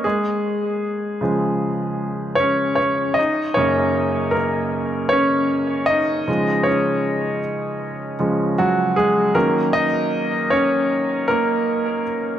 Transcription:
X:1
M:4/4
L:1/8
Q:1/4=78
K:C#mix
V:1 name="Grand piano"
[G,G]6 [Cc] [Cc] | [Dd] [Cc]2 [A,A]2 [Cc]2 [Dd]- | [Dd] [Cc]4 z [F,F] [G,G] | [A,A] [Dd]2 [Cc]2 [A,A]2 z |]
V:2 name="Grand piano" clef=bass
z3 [C,E,G,]3 z2 | z [F,,C,A,]6- [F,,C,A,] | [C,E,G,]3 z2 [C,E,G,] z2 | [D,F,C] z6 z |]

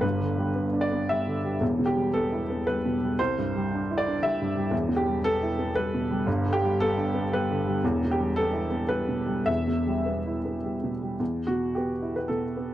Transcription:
X:1
M:3/4
L:1/16
Q:1/4=114
K:Em
V:1 name="Upright piano"
B6 d2 e4 | z2 G2 A4 B4 | c6 d2 e4 | z2 G2 A4 B4 |
z2 G2 A4 B4 | z2 G2 A4 B4 | e8- e2 z2 | z2 F2 G3 B A4 |]
V:2 name="Upright piano" clef=bass
(3[G,,,G,,]2 D,2 G,2 (3B,2 D2 B,2 (3G,2 D,2 G,2 | (3[E,,,E,,]2 B,,2 G,2 (3B,2 E2 B,2 (3G,2 B,,2 G,2 | (3C,,2 G,,2 G,2 (3D2 E2 D2 (3G,2 G,,2 G,2 | (3[E,,,E,,]2 B,,2 G,2 (3B,2 E2 B,2 (3G,2 B,,2 G,2 |
(3[G,,,G,,]2 D,2 G,2 (3B,2 D2 B,2 (3G,2 D,2 G,2 | (3[E,,,E,,]2 B,,2 G,2 (3B,2 E2 B,2 (3G,2 B,,2 G,2 | (3[E,,,E,,]2 B,,2 G,2 (3B,2 E2 B,2 (3G,2 B,,2 G,2 | E,,2 B,,2 B,2 E2 B,,2 B,2 |]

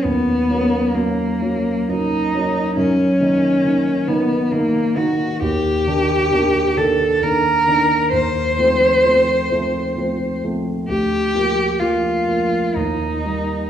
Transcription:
X:1
M:3/4
L:1/8
Q:1/4=66
K:D#m
V:1 name="Cello"
B,2 A,2 D2 | C3 B, A, F | [K:Eblyd] G3 A B2 | c4- c z |
G2 F2 E2 |]
V:2 name="Grand piano"
D,, [F,A,C] [F,A,C] [F,A,C] [F,A,C] [F,A,C] | F,, [D,A,D] [D,A,D] [D,A,D] [D,A,D] [D,A,D] | [K:Eblyd] E,, [E,B,D] [E,B,D] [E,B,D] [E,B,D] [E,B,D] | E,, [F,A,C] [F,A,C] [F,A,C] [F,A,C] [F,A,C] |
D,, [F,B,] [F,B,] [F,B,] E,, [G,B,] |]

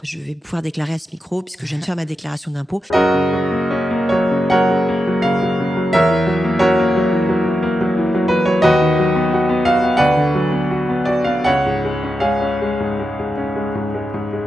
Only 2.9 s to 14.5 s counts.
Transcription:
X:1
M:4/4
L:1/16
Q:1/4=85
K:F#
V:1 name="Grand piano"
[FAd]6 c2 [Acf]4 e4 | [Ac=e]4 [FAc]8- [FAc]2 B c | [FBd]6 e2 [B=df]6 d e | [cf]4 [Gce]8- [Gce]2 z2 |]
V:2 name="Grand piano" clef=bass
F,, C, F, A, C A, F, C, F, C, A, F, C, F, C, F, | =E,, =E, F, A, C A, F, E, F, E, A, F, E, F, E, F, | D,, D, F, B, F B, F B, =D,, =D, F, B, F B, F B, | C,, G,, G, C G, C G, G,, G, G,, C G, G,, G, G,, G, |]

